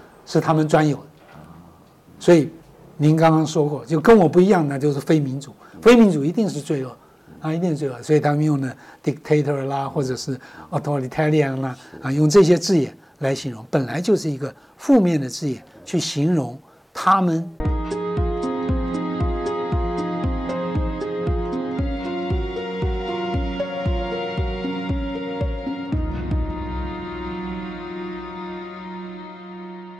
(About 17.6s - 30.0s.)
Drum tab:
SH |--x---x---x---x-|--x---x---x---x-|--x---x---x---x-|--x---x---x---x-|
BD |o---o---o---o---|o---o---o---o---|o---o---o---o---|o---o---o---o---|

SH |----------------|----------------|
BD |o--o------------|----------------|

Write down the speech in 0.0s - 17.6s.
是他们专有的，所以。您刚刚说过，就跟我不一样，那就是非民主。非民主一定是罪恶，啊，一定是罪恶。所以他们用的 dictator 啦，或者是 authoritarian 啦，啊，用这些字眼来形容，本来就是一个负面的字眼，去形容 他们